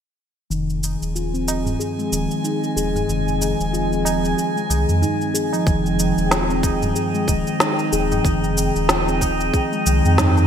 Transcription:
0.50 F1 D#3 F3 G#3 C4 G#4 G#5, cabasa
0.70 cabasa
0.83 tabla na, cabasa
1.02 D#1, cabasa
1.15 F4, cabasa
1.34 C4, cabasa
1.48 tabla na, cabasa
1.66 tabla ge, cabasa
1.80 G#4, cabasa
1.99 G#3, cabasa
2.12 D#1 D#3, tabla tin, cabasa
2.31 tabla tin, cabasa
2.44 D#4, cabasa
2.64 cabasa
2.76 D#1 G#4, cabasa
2.95 F3, tabla ge, cabasa
3.09 F1 D#3, cabasa
3.28 tabla tin, cabasa
3.42 tabla na, cabasa
3.60 D#1, cabasa
3.73 F4, cabasa
3.92 C4, cabasa
4.05 tabla na, cabasa
4.24 tabla tin, cabasa
4.37 G#4, cabasa
4.56 G#3, cabasa
4.70 C2 D#3, tabla na, cabasa
4.89 F2, cabasa
5.02 D#4, tabla ge, cabasa
5.21 cabasa
5.34 G#4, cabasa
5.53 F3, tabla na, cabasa
5.66 F1 D#3 F3 C4 D#4 G#4 D#5 G5, kick, cabasa
5.86 cabasa
5.99 tabla na, cabasa
6.18 D#1, cabasa
6.31 F4, snare, cabasa
6.50 C4, cabasa
6.63 kick, tabla na, cabasa
6.83 tabla ge, cabasa
6.96 G#4, cabasa
7.14 G#3, cabasa
7.28 D#1 D#3, kick, tabla tin, cabasa
7.47 tabla tin, cabasa
7.60 D#4, snare, cabasa
7.79 cabasa
7.93 D#1 G#4, cabasa
8.11 F3, tabla na, tabla ge, cabasa
8.25 F1 D#3, kick, cabasa
8.44 tabla tin, cabasa
8.57 tabla na, cabasa
8.76 D#1, cabasa
8.89 F4, snare, cabasa
9.08 C4, cabasa
9.21 kick, tabla na, cabasa
9.40 tabla tin, cabasa
9.54 G#4, kick, cabasa
9.72 G#3, cabasa
9.86 C2 D#3, cabasa
10.05 F2, cabasa
10.18 D#4, snare, tabla ge, cabasa
10.37 cabasa

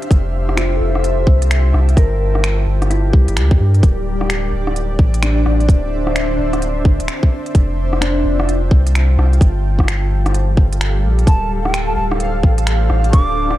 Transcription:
Already playing: D4 G4 C5 E5 F5
0.02 closed hi-hat
0.11 F1 F4, kick, closed hi-hat
0.49 cross-stick
0.57 F4 A5, finger snap, closed hi-hat
0.69 G5
0.76 A4
0.81 F1
0.90 C5
0.95 cross-stick
1.04 closed hi-hat
1.27 C2, kick
1.42 closed hi-hat
1.51 finger snap, closed hi-hat
1.74 C2, cross-stick
1.89 closed hi-hat
1.97 G1 G3 A#4, kick, closed hi-hat
2.06 G4 A#4
2.12 D5
2.35 cross-stick
2.44 finger snap, closed hi-hat
2.67 G1
2.82 cross-stick, closed hi-hat
2.90 E4, closed hi-hat
3.10 C2 G4, kick
3.28 G1, closed hi-hat
3.36 D2, finger snap, closed hi-hat
3.51 kick
3.60 G2
3.74 closed hi-hat
3.83 D1 D4, kick, closed hi-hat
3.99 E5
4.09 C5
4.21 cross-stick
4.30 finger snap, closed hi-hat
4.53 D1
4.67 cross-stick
4.76 closed hi-hat
4.99 A1, kick
5.14 closed hi-hat
5.23 D4, finger snap, closed hi-hat
5.46 A1, cross-stick
5.60 closed hi-hat
5.69 D1, kick, closed hi-hat
6.07 cross-stick
6.16 finger snap, closed hi-hat
6.39 D1
6.53 cross-stick, closed hi-hat
6.62 closed hi-hat
6.85 G1, kick
7.00 D1, closed hi-hat
7.08 finger snap, closed hi-hat
7.23 kick
7.46 closed hi-hat
7.55 F1 F4, kick, closed hi-hat
7.64 G5 A5
7.93 cross-stick
8.01 D4, finger snap, closed hi-hat
8.25 F1
8.40 cross-stick
8.49 closed hi-hat
8.71 C2, kick
8.87 closed hi-hat
8.95 finger snap, closed hi-hat
9.18 C2, cross-stick
9.33 closed hi-hat
9.41 G1 G3, kick, closed hi-hat
9.57 A4
9.61 G4 F5
9.79 kick, cross-stick
9.88 finger snap, closed hi-hat
10.11 G1
10.26 cross-stick, closed hi-hat
10.34 closed hi-hat
10.57 G1, kick
10.73 closed hi-hat
10.81 finger snap, closed hi-hat
11.03 A#1
11.19 closed hi-hat
11.27 D1 D4 A5, kick, closed hi-hat
11.39 C5
11.64 G5, cross-stick
11.70 D5, finger snap, closed hi-hat
11.87 A5
11.96 D1 A5
12.11 cross-stick
12.20 closed hi-hat
12.43 A1, kick
12.58 closed hi-hat
12.67 finger snap, closed hi-hat
12.90 A1, cross-stick
13.04 closed hi-hat
13.12 D1 D6, kick, closed hi-hat
13.51 cross-stick

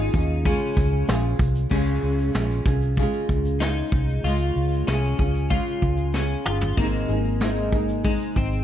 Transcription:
Already playing: G#3 C#4 D#4 F4 G#4
0.13 D#2 C#4 F4 G#4, kick, tambourine, shaker
0.45 C#3 G#3 C#4 F4 G#4, kick, tambourine, shaker
0.77 C#2, kick, tambourine, shaker
1.07 A#1 G#3 C#4 F4 G#4, snare, tambourine, shaker
1.39 C2, kick, tambourine, shaker
1.55 shaker
1.70 C#2 C#3 G#3 C#4 F4 G#4, kick, crash
1.87 shaker
2.03 C#2
2.19 shaker
2.33 A#1 G#3 C#4 F4 G#4, snare, shaker
2.51 shaker
2.65 C2 C#4 F4 G#4, kick, snare, shaker
2.81 shaker
2.97 C#3 G#3 C#4 F4 G#4, kick, shaker
3.13 shaker
3.29 C#2, kick, shaker
3.45 shaker
3.60 G#3 C#4 D#4 F4 G#4, snare, shaker
3.77 shaker
3.92 C2, kick
4.08 shaker
4.24 C#2 C#3 G#3 C#4 F4 G#4, shaker
4.40 shaker
4.56 C#2
4.73 shaker
4.87 C2 G#3 C#4 F4 G#4, snare, shaker
5.04 shaker
5.18 C#2 C#4 F4 G#4, kick
5.35 shaker
5.50 C#3 G#3 C#4 F4 G#4, kick, shaker
5.66 shaker
5.82 C#2, kick
5.97 shaker
6.14 G#3 C#4 F4 G#4, snare
6.46 G1 C#4 F4 G#4, mid tom
6.61 floor tom
6.77 G#1 G#2 D#3 G#3 A#3 C4 D#4 G#4, kick, shaker
6.93 shaker
7.08 G#1 G#3 C4 D#4 G#4, shaker
7.25 shaker
7.40 G#2 D#3 G#3 C4 D#4 G#4, snare, shaker
7.57 shaker
7.71 G#3 C4 D#4 G#4, kick
7.89 shaker
8.03 G#3 C4 D#4 G#4, kick, shaker
8.20 shaker
8.36 G#1 C4, kick
8.52 shaker

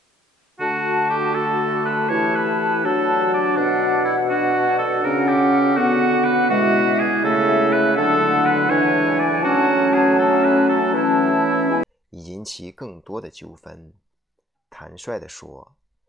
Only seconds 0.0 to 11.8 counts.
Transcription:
0.59 D3 A3 F#4 A5
1.10 G4
1.34 F#4 A4 A5
1.85 B4
2.09 E3 E4 G4 C#5 A5
2.36 B4
2.84 F#3 D4 F#4 A4 A5
3.34 D5
3.57 B2 D4 F#5
4.05 E4
4.29 D4 F#4 F#5
4.78 A4
5.03 C#3 C#4 A#4 F#5
5.28 G4
5.77 D3 B3 F#4 F#5
6.24 B4
6.50 B2 G#3 E4 F#4 E5
7.00 G#4
7.23 C#3 A3 A4 E5
7.72 B4
7.95 D3 F#3 D4 A4 F#5
8.46 B4
8.69 E3 G#3 D4 C#5 G#5
9.19 D5
9.43 F#3 A3 C#4 F#4 A5
9.94 G#4
10.19 C#4 A4 A5
10.44 B4
10.69 A4
10.94 E3 C#4 E4 A5
11.45 A5
11.69 G#3 B3 E4 G#5

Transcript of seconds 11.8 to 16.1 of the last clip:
以引起更多的纠纷。坦率地说，